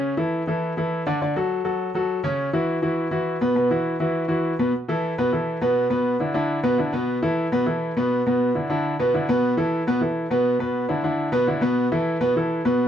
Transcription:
X:1
M:4/4
L:1/8
Q:1/4=204
K:A
V:1 name="Grand piano"
[C,Cc] [E,EA]2 [E,EA]2 [E,EA]2 [D,Dd] | [D,Dd] [F,FA]2 [F,FA]2 [F,FA]2 [C,Cc]- | [C,Cc] [E,EF]2 [E,EF]2 [E,EF]2 [B,,B,B] | [B,,B,B] [E,EF]2 [E,EF]2 [E,EF]2 [B,,B,B] |
z [E,EA]2 [B,,B,B] [E,EA]2 [B,,B,B]2 | [B,,B,B]2 [D,DE] [D,DE]2 [B,,B,B] [D,DE] [B,,B,B]- | [B,,B,B] [E,EA]2 [B,,B,B] [E,EA]2 [B,,B,B]2 | [B,,B,B]2 [D,DE] [D,DE]2 [B,,B,B] [D,DE] [B,,B,B]- |
[B,,B,B] [E,EA]2 [B,,B,B] [E,EA]2 [B,,B,B]2 | [B,,B,B]2 [D,DE] [D,DE]2 [B,,B,B] [D,DE] [B,,B,B]- | [B,,B,B] [E,EA]2 [B,,B,B] [E,EA]2 [B,,B,B]2 |]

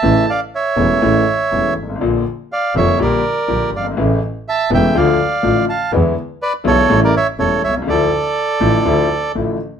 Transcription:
X:1
M:4/4
L:1/16
Q:1/4=122
K:Dm
V:1 name="Bandoneon"
[ea]2 [df]2 [^ce]8- [ce]2 z2 | z4 [df]2 [^ce]2 [Bd]6 [df]2 | z4 [ea]2 [eg]2 [df]6 [fa]2 | z4 [=Bd]2 [A^c]3 [_Bd] [ce]2 [Ac]2 [ce]2 |
[Ad]12 z4 |]
V:2 name="Upright piano" clef=bass
[A,,,A,,^C,E,A,E]2 z4 [E,,,E,,C,E,A,E]2 [A,,,A,,C,E,A,E]2 z2 [E,,,E,,C,E,A,E]2 z/2 G,,,/2 ^G,,,/2 A,,,/2 | [B,,,B,,D,F,B,F]2 z4 [F,,,F,,D,F,B,F]2 [B,,,B,,D,G,B,G]2 z2 [B,,,B,,D,G,B,G]2 z/2 ^F,,,/2 G,,,/2 ^G,,,/2 | [A,,,A,,^C,E,A,E]2 z4 [E,,,E,,C,E,A,E]2 [D,,D,F,A,F]2 z2 [A,,,A,,D,F,A,F]2 z2 | [E,,D,E,^G,=B,E]2 z4 [=B,,,=B,,D,G,B,E]2 [A,,,A,,^C,=G,A,E]2 z2 [E,,,E,,C,G,A,E]2 z/2 B,,,/2 =C,,/2 ^C,,/2 |
[D,,D,F,A,E]2 z4 [A,,,A,,D,F,A,E]2 [D,,D,F,A,E]2 z2 [A,,,A,,D,F,A,E]2 z2 |]
V:3 name="Double bass" clef=bass
A,,,2 z4 E,,,2 A,,,2 z2 E,,,2 ^G,,,2 | B,,,2 z4 F,,,2 B,,,2 z2 B,,,2 G,,,2 | A,,,2 z4 E,,,2 D,,2 z2 A,,,2 z2 | E,,2 z4 =B,,,2 A,,,2 z2 E,,,2 C,,2 |
D,,2 z4 A,,,2 D,,2 z2 A,,,2 z2 |]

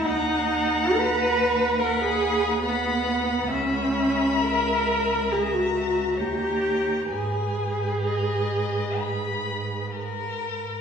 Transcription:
X:1
M:4/4
L:1/16
Q:1/4=66
K:G#m
V:1 name="Violin"
a8 b4 b4 | b8 a4 a4 | g4 d4 b4 A4 |]
V:2 name="Violin"
f8 f4 f4 | e8 e4 c4 | B12- B3 z |]
V:3 name="Viola"
D4 B4 A G3 B,4 | C4 A4 G F3 =G4 | G12 z4 |]
V:4 name="Cello" clef=bass
D,,16 | C,,12 D,,4 | G,,12- G,,3 z |]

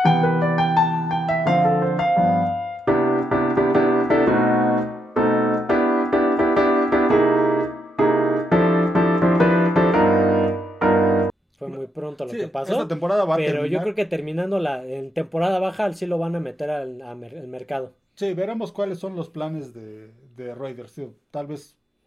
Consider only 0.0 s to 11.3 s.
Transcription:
X:1
M:4/4
L:1/16
Q:1/4=170
K:C
V:1 name="Grand piano"
g2 B2 d2 g2 a4 g2 e2 | f2 A2 c2 f8- f z | [C,B,DEG]4 z [C,B,DEG]2 z [C,B,DEG] z [C,B,DEG]3 z [C,B,DEA] z | [B,,A,C^D^F]6 z4 [B,,A,CDA]4 z2 |
[B,DEG]4 z [B,DEG]2 z [B,DEG] z [B,DEG]3 z [B,DEG] z | [C,_B,^DE^G]6 z4 [C,B,DEG]4 z2 | [F,CDEGA]4 z [F,CDEGA]2 z [F,CDEGc] z [F,CDEGB]3 z [F,CDEGA] z | [G,,B,^DF^A]6 z4 [G,,B,DFA]4 z2 |]
V:2 name="Grand piano" clef=bass
[C,E,B,]16 | [D,F,C]6 z2 [G,,F,B,]2 z6 | z16 | z16 |
z16 | z16 | z16 | z16 |]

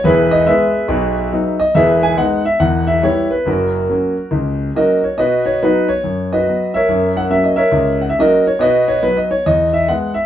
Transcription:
X:1
M:4/4
L:1/16
Q:"Swing" 1/4=140
K:B
V:1 name="Grand piano"
[EGB]2 d2 [GBe]8- [GBe]2 d2 | [GBe]2 g2 f2 e2 f2 e2 [E=Gc]2 B2 | [CFA]12 [FAd]2 c2 | [FBd]2 c2 [DFB]2 c4 [FBd]4 [Ace]2- |
[Ace]2 f2 e d [Ace]4 f e [FAd]2 c2 | [FBd]2 c2 B d c2 d2 e2 f2 e2 |]
V:2 name="Grand piano" clef=bass
[E,,,E,,]4 [G,B,]4 [B,,,B,,]4 [F,B,D]4 | [E,,,E,,]4 [G,B,D]4 [E,,,E,,]4 [=G,B,]4 | [F,,,F,,]4 [F,A,C]4 [C,,C,]4 [F,A,C]4 | B,,4 [F,B,]4 F,,4 [F,B,]4 |
F,,4 [F,A,C]4 C,,4 [F,A,C]4 | B,,4 [F,B,]4 E,,4 [G,B,]4 |]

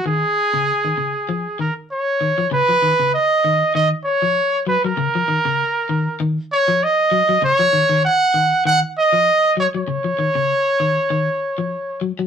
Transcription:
X:1
M:4/4
L:1/16
Q:"Swing 16ths" 1/4=98
K:C#mix
V:1 name="Trumpet"
G8- G2 A2 c4 | B4 d4 d2 c4 B A- | A8 z2 c2 d4 | c4 f4 f2 d4 c c- |
c12- c2 z2 |]
V:2 name="Clean electric guitar" clef=bass
D,2 z C,2 D, C,2 E,2 D, z3 D, E, | C, E, D, C,2 z D,2 D,2 z E,2 z F, F, | C, E, D, C,2 z D,2 D,2 z E,2 z F, F, | C, E, D, D,2 z D,2 D,2 z E,2 z F, F, |
C, E, D, C,2 z D,2 D,2 z E,2 z F, F, |]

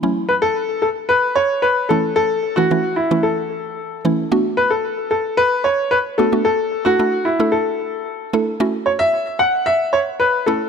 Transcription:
X:1
M:4/4
L:1/16
Q:1/4=112
K:F#m
V:1 name="Grand piano"
z2 B A3 A2 B2 c2 B2 A2 | A3 F3 E2 A6 z2 | z2 B A3 A2 B2 c2 B2 A2 | A3 F3 E2 A6 z2 |
z2 c e3 f2 e2 c2 B2 A2 |]
V:2 name="Synth pluck"
[F,A,CE]6 z8 [E,A,CE]2- | [E,A,CE]2 z [E,A,CE] [E,A,CE]2 z [E,A,CE]4- [E,A,CE] z2 [E,A,CE] z | [A,B,DF]6 z8 [A,B,DF] [A,B,DF] | z3 [A,DEA] [A,DEA]2 z [A,DEA]4- [A,DEA] z2 [A,DEA] z |
[A,CEF]6 z8 [A,CEA]2 |]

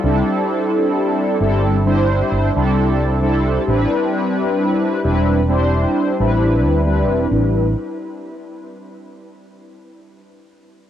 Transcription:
X:1
M:4/4
L:1/16
Q:"Swing 16ths" 1/4=66
K:Am
V:1 name="Analog polysynth"
[G,CDEA]6 [G,CDEA]2 [G,CDEc]3 [G,CDEA]3 [G,CDEA]2 | [G,CDEB]6 [G,CDEB]2 [G,CDEc]3 [G,CDEB]3 [G,CDEB]2 | [G,CDEB]2 z12 z2 |]
V:2 name="Fretless electric bass" clef=bass
C,, z4 z G,,,3 z G,,, C,,4 z | A,,, z4 z E,,,3 z2 A,,,2 D,,2 E,,, | A,,,2 z12 z2 |]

